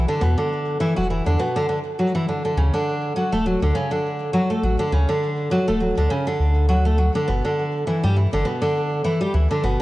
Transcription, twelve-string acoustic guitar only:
0.08 0.20 D3 medium
0.21 0.36 B2 medium
0.38 0.79 D3 medium
0.80 0.95 E3 loud
0.96 1.08 F#3 medium
1.10 1.26 E3 medium
1.26 1.38 D3 medium
1.39 1.54 B2 loud
1.56 1.68 D3 loud
1.69 1.78 D3 medium
1.99 2.14 F#3 medium
2.15 2.27 E3 medium
2.29 2.43 D3 medium
2.45 2.56 D3 medium
2.57 2.72 C#3 medium
2.74 3.15 D3 medium
3.16 3.31 F#3 medium
3.32 3.44 A3 loud
3.46 3.61 F#3 medium
3.62 3.74 D3 medium
3.75 3.90 C#3 loud
3.91 4.32 D3 medium
4.33 4.48 F#3 medium
4.50 4.62 A3 medium
4.63 4.78 F#3 medium
4.79 4.91 D3 loud
4.92 5.07 C#3 medium
5.09 5.50 D3 loud
5.51 5.66 F#3 loud
5.68 5.79 A3 loud
5.80 5.96 F#3 medium
5.97 6.09 D3 medium
6.10 6.25 C#3 loud
6.27 6.68 D3 loud
6.69 6.84 F#3 loud
6.85 6.97 A3 medium
6.98 7.13 F#3 medium
7.15 7.27 D3 loud
7.28 7.43 B2 medium
7.45 7.86 D3 medium
7.87 8.02 E3 medium
8.03 8.15 G3 loud
8.16 8.32 E3 medium
8.33 8.44 D3 loud
8.45 8.60 B2 loud
8.62 9.03 D3 loud
9.04 9.19 E3 loud
9.21 9.32 G3 medium
9.34 9.49 E3 medium
9.51 9.62 D3 loud
9.64 9.78 B2 medium

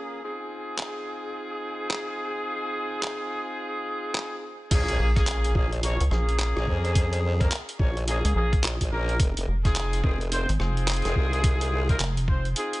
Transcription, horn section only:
0.00 0.20 A#3 medium
0.00 0.20 C#4 medium
0.00 0.20 F4 medium
0.00 0.20 G#4 medium
0.23 4.54 C4 medium
0.23 4.54 D#4 medium
0.23 4.54 F4 medium
0.23 4.54 G#4 medium
4.71 5.09 A#3 loud
4.71 5.09 C#4 loud
4.71 5.09 F4 loud
4.71 5.09 G#4 loud
5.16 5.53 A#3 loud
5.16 5.52 C#4 medium
5.16 5.52 F4 medium
5.16 5.52 G#4 loud
5.55 5.73 A#3 medium
5.55 5.73 C#4 medium
5.55 5.73 F4 medium
5.55 5.73 G#4 medium
5.83 6.01 A#3 medium
5.83 6.01 C#4 medium
5.83 6.01 F4 medium
5.83 6.01 C#5 loud
6.11 7.36 A#3 medium
6.11 7.36 C#4 medium
6.11 7.36 F4 medium
6.11 7.36 G#4 loud
7.41 7.52 A#3 medium
7.41 7.52 C#4 medium
7.41 7.52 F4 medium
7.41 7.52 A#4 loud
7.79 7.97 A#3 medium
7.79 7.97 C#4 medium
7.79 7.97 F4 medium
7.79 7.97 C#5 medium
8.07 8.32 A#3 medium
8.07 8.32 C#4 medium
8.07 8.32 F4 medium
8.07 8.32 G#4 loud
8.35 8.60 A#3 medium
8.35 8.60 C#4 medium
8.35 8.60 F4 medium
8.35 8.60 G#4 loud
8.92 9.16 A#3 loud
8.92 9.16 C#4 medium
8.92 9.16 F4 medium
8.92 9.16 A#4 loud
9.65 10.01 C4 loud
9.65 10.01 D#4 loud
9.65 10.01 F4 loud
9.65 10.01 G#4 loud
10.04 10.22 C4 medium
10.04 10.22 D#4 medium
10.04 10.22 F4 medium
10.04 10.22 G#4 loud
10.32 10.50 C4 medium
10.32 10.50 D#4 medium
10.32 10.50 F4 medium
10.32 10.50 C5 loud
10.60 11.85 C4 loud
10.60 11.85 D#4 medium
10.60 11.85 F4 medium
10.60 11.85 G#4 loud
11.89 12.01 C4 medium
11.89 12.01 D#4 medium
11.89 12.01 F4 medium
11.89 12.01 A#4 loud
12.28 12.46 C4 medium
12.28 12.46 D#4 medium
12.28 12.46 F4 medium
12.28 12.46 C5 medium
12.56 12.80 C4 medium
12.56 12.80 D#4 medium
12.56 12.80 F4 medium
12.56 12.80 G#4 medium

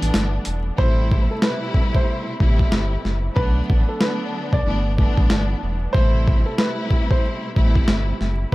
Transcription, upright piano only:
0.00 0.29 D5 medium
0.78 1.27 C5 loud
1.31 1.42 A4 medium
1.43 1.92 B4 medium
1.96 2.88 C5 medium
3.36 3.85 B4 loud
3.89 4.00 A4 medium
4.00 4.50 B4 medium
4.53 5.46 D5 medium
5.93 6.43 C5 loud
6.46 6.57 A4 medium
6.58 7.07 B4 medium
7.11 8.04 C5 medium

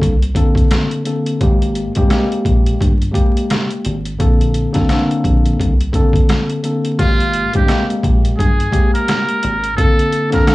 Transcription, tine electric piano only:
0.00 0.13 D3 loud
0.00 0.14 A#3 medium
0.00 0.14 C4 medium
0.00 0.14 A4 loud
0.34 1.00 D3 loud
0.34 1.01 A#3 medium
0.34 1.01 C4 medium
0.34 1.02 A4 loud
1.04 1.38 D3 medium
1.04 1.38 A#3 medium
1.04 1.39 C4 medium
1.04 1.39 A4 medium
1.40 1.91 C3 loud
1.40 1.91 G#3 medium
1.40 1.92 A#3 medium
1.40 1.92 G4 loud
1.96 2.07 C3 loud
1.96 2.08 G#3 medium
1.96 2.09 A#3 medium
1.96 2.09 G4 loud
2.08 2.91 C3 medium
2.08 2.92 G#3 medium
2.08 2.92 A#3 medium
2.08 2.92 G4 loud
3.12 3.95 C3 medium
3.12 3.96 G#3 medium
3.12 3.96 A#3 medium
3.12 3.97 G4 loud
4.19 4.70 D3 medium
4.19 4.70 A#3 medium
4.19 4.70 C4 medium
4.19 4.71 A4 loud
4.72 4.88 D3 loud
4.72 4.89 A#3 medium
4.72 4.90 C4 medium
4.72 4.90 A4 loud
4.89 5.71 D3 loud
4.89 5.72 A#3 medium
4.89 5.72 C4 medium
4.89 5.73 A4 loud
5.93 6.59 D3 loud
5.93 6.59 A#3 medium
5.93 6.60 C4 medium
5.93 6.60 A4 loud
6.63 6.96 D3 medium
6.63 6.96 A#3 medium
6.63 6.97 C4 medium
6.63 6.97 A4 medium
6.98 7.49 C3 loud
6.98 7.49 G#3 medium
6.98 7.50 A#3 medium
6.98 7.50 G4 loud
7.54 7.65 C3 loud
7.54 7.66 G#3 medium
7.54 7.67 A#3 medium
7.54 7.68 G4 loud
7.66 8.49 C3 medium
7.66 8.50 G#3 medium
7.66 8.50 A#3 medium
7.66 8.51 G4 medium
8.70 9.54 C3 medium
8.70 9.54 G#3 medium
8.70 9.54 A#3 medium
8.70 9.55 G4 loud
9.77 10.28 D3 medium
9.77 10.28 A#3 medium
9.77 10.29 C4 medium
9.77 10.29 A4 loud
10.30 10.46 D3 loud
10.30 10.47 A#3 medium
10.30 10.48 C4 medium
10.30 10.49 A4 loud
10.48 10.55 D3 loud
10.48 10.55 A#3 medium
10.48 10.55 C4 medium
10.48 10.55 A4 loud

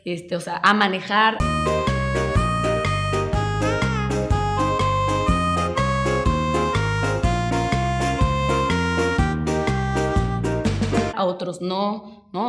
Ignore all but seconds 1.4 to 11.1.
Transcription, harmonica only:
1.40 1.69 D#5 loud
1.67 1.89 C5 medium
1.87 2.36 C#5 medium
2.37 2.81 D#5 medium
2.85 3.21 D#5 medium
3.34 3.60 G#4 medium
3.63 4.08 A#4 medium
4.31 4.61 G#4 medium
4.59 4.79 C5 loud
4.80 5.29 C5 loud
5.28 5.56 D#5 loud
5.57 5.66 D#5 medium
5.76 6.22 C#5 loud
6.25 6.76 C5 loud
6.74 7.13 A#4 loud
7.24 7.50 F4 loud
7.52 8.22 F4 medium
8.21 8.71 C5 loud
8.69 9.18 A#4 medium
9.19 9.31 G4 medium
9.47 10.41 G4 medium
10.94 11.13 F4 medium

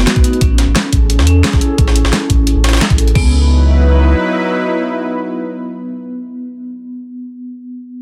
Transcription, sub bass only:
0.16 0.23 B1 medium
0.41 0.66 A1 loud
0.68 0.75 A1 medium
0.93 1.20 A1 medium
1.19 1.43 E2 medium
1.53 1.60 A1 medium
1.78 2.03 A1 loud
2.05 2.12 A1 medium
2.30 2.55 A1 medium
2.56 2.80 A1 loud
2.90 3.14 A1 loud
3.16 4.14 C#2 medium

